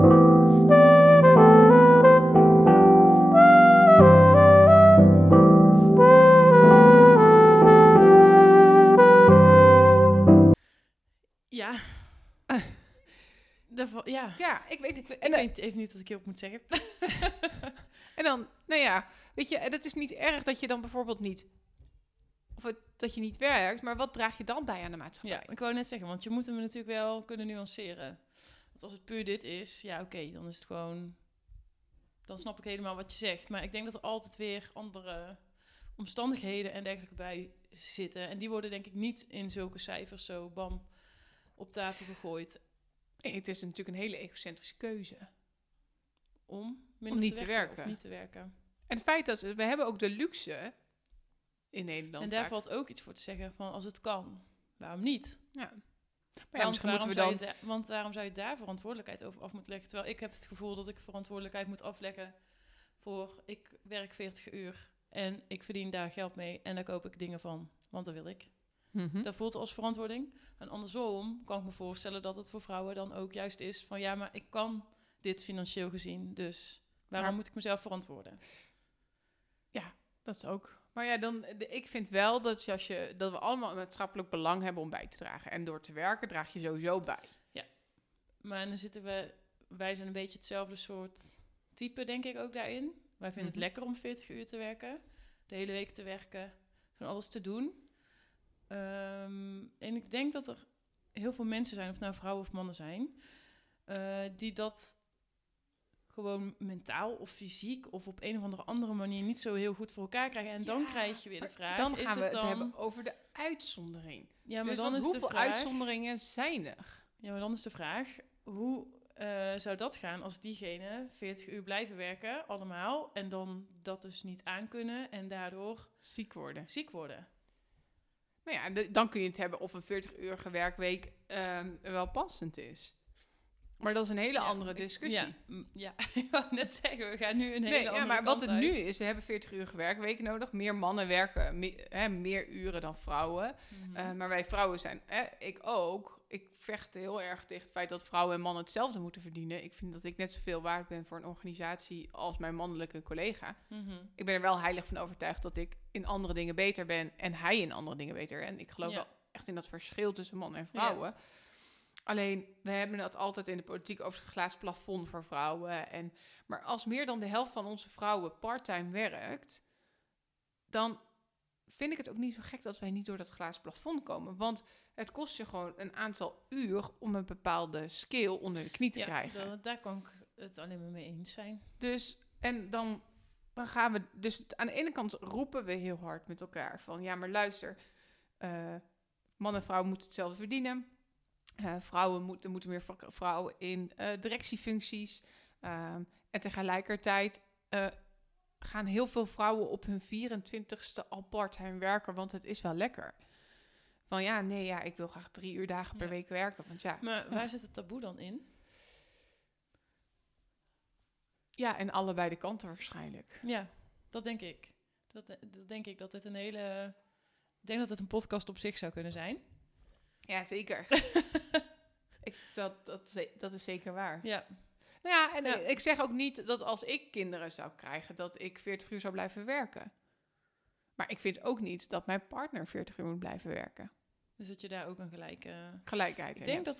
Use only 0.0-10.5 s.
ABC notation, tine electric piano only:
X:1
M:4/4
L:1/16
Q:"Swing 16ths" 1/4=91
K:Am
V:1 name="Tine electric piano"
[E,A,B,C^FG]6 z2 [E,A,B,CG]4- [E,A,B,CG] z [E,A,B,CG]2 | [F,G,B,DG]6 z2 [G,,E,G,CG]4- [G,,E,G,CG] z [G,,E,G,B,CD]2 | [E,G,A,CG]6 z2 [E,A,B,C^FG]4- [E,A,B,CFG] z [E,A,B,CG]2 | [F,G,A,B,DG]6 z2 [G,,E,G,CG]4- [G,,E,G,CG] z [G,,E,G,B,CE]2 |]